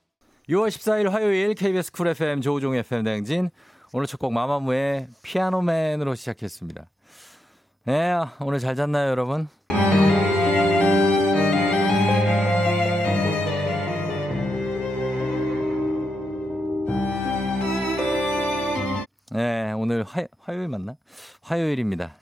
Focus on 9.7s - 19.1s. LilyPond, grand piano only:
\new Staff \with { instrumentName = "Grand piano" } { \time 6/8 \key c \minor \tempo 4. = 52 g,16 g'16 aes'16 g'16 d'16 g'16 d'16 g'16 d'16 g'16 d'16 g'16 | aes,16 c''16 d''16 c''16 f'16 c''16 g,16 aes'16 b'16 aes'16 f'16 aes'16 | c,16 g'16 aes'16 g'16 ees'16 g'16 ees'16 g'16 ees'16 g'16 ees'16 g'16 | \key c \major c,8 c'8 g'8 c''8 e'8 g,8 | }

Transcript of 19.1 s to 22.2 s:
네, 오늘 화, 화요일 맞나? 화요일입니다.